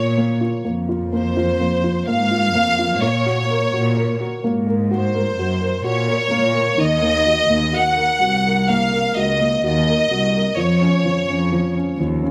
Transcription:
Already playing: A#2 A#3 F4 C#5
0.18 A#3
0.41 F4
0.65 F2 A#3
0.89 F4
1.13 A#3 C5
1.37 F4
1.60 A#3
1.84 F4
2.08 G#2 A#3 F5
2.31 F4
2.55 F2 A#3
2.79 F4
3.02 A#2 A#3 C#5
3.26 F#4
3.50 A#4
3.73 A#2 F#4
3.97 A#4
4.21 F#4
4.44 G#2 A#3
4.67 A#4
4.91 F#4 C5
5.15 A#4
5.36 F#2 F#4
5.61 A#4
5.84 A#2 F#4 C#5
6.08 A#4
6.31 A#2 A#3
6.54 A#4
6.78 D#2 D#3 D#5
7.02 A#3
7.26 F#4
7.49 D#2 A#3
7.73 F#4 F#5
7.97 A#4
8.20 C2 F#4
8.45 A#4
8.69 A#3 F5
8.93 A#4
9.16 C#2 F#4 D#5
9.40 A#3
9.62 D#2 F#4 D#5
9.87 A#4
10.10 C2 F#4
10.34 A#4
10.56 F2 F3 C#5
10.81 C#4
11.05 F3
11.27 F2 C#4
11.52 F3
11.76 C#4
11.99 D#2 F3
12.23 C#4

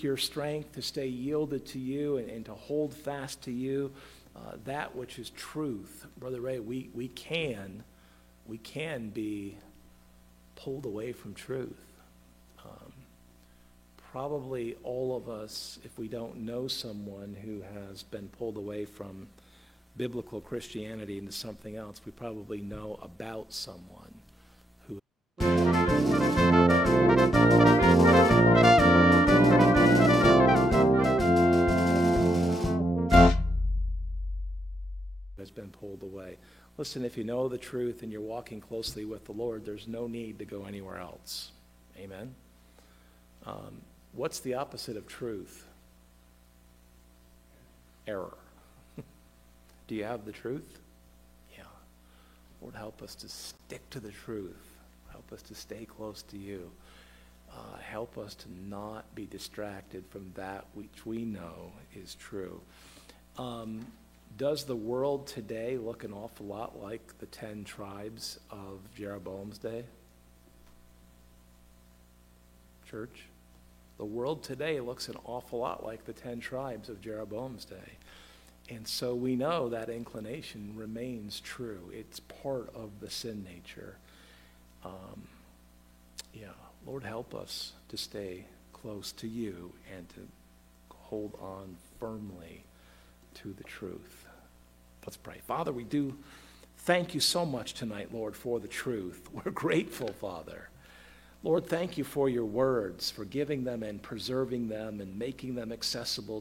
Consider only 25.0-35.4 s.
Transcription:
25.40 F2 F3 A3 F4 A4 C5, concert bass drum, snare, crash
25.56 F3 A3 F4, snare
25.65 G4 A#4
25.72 F3 A3 F4 A4, snare
25.87 C2 D4 A4 C5, concert bass drum, snare
26.05 F3 A3 F4
26.11 A#4 D5
26.20 F3 A3 F4 A4 C5
26.36 F2 C4 A4 C5, concert bass drum, snare
26.52 F3 A3 F4 A4
26.68 F3 A3 F4 A#4 D5, snare
26.84 C2 F4 A4 C5, concert bass drum, snare
27.02 F3 A3 F4
27.08 G4 A#4
27.17 F3 A3 F4 A4 C5, snare
27.32 A#1 F3 A#3 D4 A#4 D5, concert bass drum, snare
27.49 F3 A#3 F4, snare
27.58 A#4 D5
27.64 F3 A#3 F4 G4 A#4, snare
27.79 F2 F4 G4 A#4, concert bass drum, snare
27.98 F3 A#3 F4
28.04 A#4 D5
28.12 F3 A#3 F4 A4 C5
28.29 A#1 F4 A#4 D5, concert bass drum, snare
28.45 F3 A#3 F4
28.54 C5 E5
28.61 F3 A#3 F4 D5 F5, snare
28.78 F2 D4 A#4 D5, concert bass drum, snare
28.94 F3 A#3 F4
29.11 F3 A#3 F4, snare
29.26 B1 F3 G3 D4 F4 B4 D5, concert bass drum, snare, crash
29.43 snare
29.51 A4 C5
29.58 G4 B4, snare
29.73 B1 G3 D4 F4 B4 D5, concert bass drum, snare
29.98 C5 E5
30.05 B4 D5
30.20 A3 C4 F4 A#4, concert bass drum, snare
30.24 C2 A3 D5
30.37 A4 C5
30.46 E5 G5
30.53 D5 F5, snare
30.70 C2 G3 A#3 C4 G4 C5 E5, concert bass drum, snare
30.93 A#4
30.98 C5 D5
31.03 E5, snare
31.17 F2 F3 A3 C4 F4 C5 F5, concert bass drum, snare
31.35 snare
31.52 snare
31.66 F2 A3, concert bass drum, snare
31.91 G3
32.00 F3
32.15 F2 A3, concert bass drum, snare
32.41 A#3
32.46 A3
32.64 F2 A3, concert bass drum, snare
32.80 F3
32.96 A#3
33.11 F2 F3 A3 C4 F4 F5, concert bass drum, snare, crash

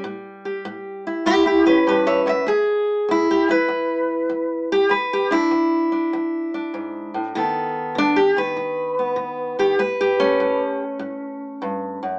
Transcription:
Already playing: G3
0.04 A2
0.45 G4
0.65 A2
1.07 E4
1.26 A2 E4 G4
1.46 E4 G4
1.66 C#4 G4 B4
1.87 G2 G4 B4
2.07 C#5 E5
2.26 F#2 C#5 E5
2.47 E2 G#4
3.09 E2 E4
3.31 G4
3.49 E4 B4
3.68 E2
4.29 E2
4.72 G4
4.89 E2 B4
5.13 G4
5.31 D4 E4
5.51 E2
5.92 D4
6.13 E2
6.54 D4
6.74 G#2
7.14 A2
7.35 B2 D#3 B3 A4
7.95 B2 D4
8.16 G4
8.36 D#3 B4
8.57 B2
8.99 B3
9.16 B2
9.59 D#3 G4
9.79 A2 B4
10.01 G4
10.20 A3 C#4
10.40 A2
10.99 A2
11.62 G2
12.03 F#2

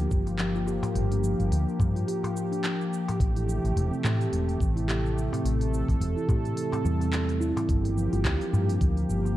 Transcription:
Already playing: F3 A#3 G4
0.11 G1, kick, cabasa
0.27 open hi-hat, darbuka tek, cabasa
0.39 F3, clap, open hi-hat, cabasa
0.55 F4, cabasa
0.67 G4, darbuka tek, cabasa
0.83 open hi-hat, darbuka ka, darbuka tek, darbuka dum, cabasa
0.95 G1, open hi-hat, cabasa
1.11 D4, open hi-hat, cabasa
1.24 F3, cabasa
1.40 G1, open hi-hat, cabasa
1.51 D2, open hi-hat, cabasa
1.69 cabasa
1.80 G2 F3, kick, darbuka ka, darbuka dum, cabasa
1.96 F4, open hi-hat, cabasa
2.08 G4, open hi-hat, cabasa
2.23 open hi-hat, darbuka ka, darbuka tek, darbuka dum, cabasa
2.37 cabasa
2.52 D4, open hi-hat, darbuka tek, cabasa
2.63 F3, clap, open hi-hat, cabasa
2.81 cabasa
2.93 cabasa
3.08 open hi-hat, darbuka tek, darbuka dum, cabasa
3.20 A1 C3 E3 A3, kick, open hi-hat, cabasa
3.35 E4, open hi-hat, cabasa
3.48 G4, cabasa
3.64 A1, open hi-hat, darbuka tek, cabasa
3.76 E1, open hi-hat, cabasa
3.91 C4, cabasa
4.04 A2 E3, clap, darbuka ka, darbuka dum, cabasa
4.21 open hi-hat, cabasa
4.32 E1, open hi-hat, cabasa
4.49 open hi-hat, cabasa
4.60 A1 E3, kick, cabasa
4.76 E4, open hi-hat, darbuka tek, cabasa
4.88 G4, clap, open hi-hat, cabasa
5.06 cabasa
5.17 darbuka tek, cabasa
5.32 C4, open hi-hat, darbuka ka, darbuka tek, darbuka dum, cabasa
5.44 A1 E3 A4, open hi-hat, cabasa
5.61 open hi-hat, cabasa
5.74 cabasa
5.88 A1, kick, open hi-hat, darbuka tek, cabasa
6.00 E1 E3, open hi-hat, cabasa
6.16 E4, cabasa
6.28 A2 G4, kick, darbuka ka, darbuka dum, cabasa
6.45 open hi-hat, cabasa
6.57 open hi-hat, cabasa
6.72 C4, open hi-hat, darbuka ka, darbuka tek, darbuka dum, cabasa
6.85 E2 G3, cabasa
7.00 C4, open hi-hat, darbuka tek, cabasa
7.13 clap, open hi-hat, cabasa
7.29 open hi-hat, cabasa
7.41 E4, cabasa
7.56 E3, open hi-hat, darbuka tek, darbuka dum, cabasa
7.69 G1 F3 A#3 G4, kick, open hi-hat, cabasa
7.85 open hi-hat, cabasa
7.97 F3, cabasa
8.13 G1 F4, open hi-hat, darbuka tek, cabasa
8.25 D2 G4, kick, clap, open hi-hat, cabasa
8.41 open hi-hat, cabasa
8.53 G2, darbuka dum, cabasa
8.69 D4, open hi-hat, cabasa
8.81 D2 F3, kick, open hi-hat, cabasa
8.97 open hi-hat, cabasa
9.09 G1, cabasa
9.25 darbuka tek, cabasa

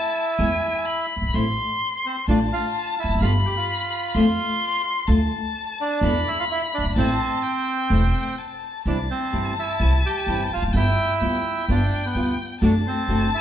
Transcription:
Already playing: E4 E5 A5
0.38 E2 B2 E3 G#3 B3 E4 G#5
0.85 B5
1.16 F#1
1.22 G1
1.28 G#1
1.33 A1 E3 A3 C4 E4 C6
2.06 C4 C5
2.28 A1 D3 A3 D4 F4 D5 A5
2.53 F4 F5
3.00 E4 E5
3.04 E1
3.09 F1
3.15 F#1
3.21 G1 B2 D3 G3 B3 F4 G4 F5 B5
3.46 G4 G5
3.57 F4 F5
4.14 F2 C3 F3 A3 C4 F4 C6
5.08 D2 D3 A3 D4 F4 A5
5.81 D4 D5
6.01 E2 B2 D3 G#3 B3 E4 B5
6.27 E4 E5
6.40 F4 F5
6.51 E4 E5
6.74 F#1 D4 D5
6.84 G1
6.90 G#1
6.96 A1 E3 A3 C4 E4 C5 A5
7.37 A5
7.43 G5
7.90 E1 E3 A3 C4 E4
8.38 A5
8.85 C2 C3 E3 G3 C4 D4 E4 D5 A5
9.10 C4 C5
9.32 G1 C3 E3 G3 C4 E4
9.59 E4 E5
9.80 C2 C3 E3 G3 C4 E4
10.06 G4 G5
10.27 G1 C3 E3 G3 C4 E4
10.46 G5
10.53 E1 F4 F5
10.62 F1
10.68 F#1
10.73 G1 G3 B3 E4 F4 E5 G5
11.21 D2 G3 B3 F4 G5
11.68 G1 G3 B3 D4 F4 D5
12.05 B3 B4
12.15 D2 G3 B3 F4
12.61 F#1 C3 F#3 A3 D4 F#4 D5 A5
12.87 C4 C5
13.08 F#1 C3 F#3 A3 D4 F#4
13.35 E4 E5

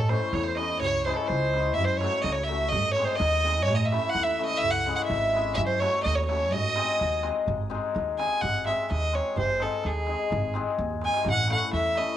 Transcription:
Already playing: A2 A4
0.00 A4
0.09 A3 C#4 E4 A4 C5, darbuka tek
0.33 E2 C#5, darbuka tek
0.43 C5
0.48 C5
0.55 A3 C#4 E4 A4 D#5, darbuka tek
0.69 darbuka tek
0.80 C#2 C#5, darbuka dum
1.02 G#3 C#4 C5, darbuka tek
1.07 E4 G#4 C5
1.14 A4
1.26 C#2 C5, darbuka tek
1.54 G#3 C#4 E4 G#4, darbuka tek
1.66 darbuka tek
1.74 E5, darbuka dum
1.78 F#2
1.86 C5
1.97 C#5, darbuka tek
2.02 A3 C#4 F#4 A4
2.22 C#2 D#5, darbuka tek
2.33 C#5
2.44 E5
2.48 A3 C#4 F#4 A4 E5, darbuka tek
2.62 darbuka tek
2.69 G#2 D#5, darbuka dum
2.85 darbuka tek
2.93 C#5, darbuka tek
2.98 G#3 C4 D#4 G#4
3.05 C5
3.09 darbuka tek
3.15 D#5
3.20 D#2, darbuka tek
3.33 darbuka tek
3.44 G#3 C4 D#4 G#4, darbuka tek
3.62 C#5
3.68 A2, darbuka dum
3.75 D#5
3.85 E5
3.92 A3 C#4 E4 A4, darbuka tek
4.10 F#5
4.15 D#2, darbuka tek
4.23 E5
4.39 A3 C#4 E4 A4, darbuka tek
4.45 D#5
4.51 darbuka tek
4.58 C#2 E5
4.64 darbuka dum
4.70 F#5
4.86 G#3 C#4 E4 G#4, darbuka tek
4.95 F#5
5.04 E5
5.08 G#1 E5, darbuka tek
5.33 G#3 C#4 E4 G#4, darbuka tek
5.46 darbuka tek
5.54 F#2 E5, darbuka dum
5.67 C5
5.80 A3 C#4 F#4 A4 C#5, darbuka tek
6.03 D#2 D#5, darbuka tek
6.16 C#5
6.25 A3 C#4 F#4 C#5, darbuka tek
6.30 A4
6.41 darbuka tek
6.51 G#2 D#5, darbuka dum
6.64 darbuka tek
6.76 G#3 C4 D#4 G#4, darbuka tek
7.00 D#2, darbuka tek
7.11 darbuka tek
7.23 G#3 C4 D#4 G#4, darbuka tek
7.36 darbuka tek
7.46 G#1, darbuka dum
7.59 darbuka tek
7.70 G#3 C4 D#4 G#4, darbuka tek
7.95 D#2, darbuka tek
8.18 G#3 C4 D#4 G#4 G#5, darbuka tek
8.41 G#1 F#5, darbuka dum
8.54 darbuka tek
8.66 G#3 C4 D#4 G#4 E5, darbuka tek
8.90 D#2 D#5, darbuka tek
9.13 G#3 C4 D#4 G#4 C#5, darbuka tek
9.36 G#1 C5, darbuka dum
9.48 darbuka tek
9.60 G#3 C4 D#4 G#4 A4, darbuka tek
9.84 D#2 G#4, darbuka tek
10.07 G#3 C4 D#4 G#4, darbuka tek
10.30 G#1, darbuka dum
10.43 darbuka tek
10.54 G#3 C4 D#4 G#4, darbuka tek
10.78 D#2, darbuka dum
10.90 darbuka dum
11.02 G#3 C4 D#4 G#4 G#5, darbuka tek
11.14 darbuka tek
11.25 A1, darbuka dum
11.31 F#5
11.37 darbuka tek
11.48 A3 C#4 E4, darbuka tek
11.52 A4 F#5
11.72 E2 E5, darbuka tek
11.95 A3 C#4 E4 A4 D#5, darbuka tek

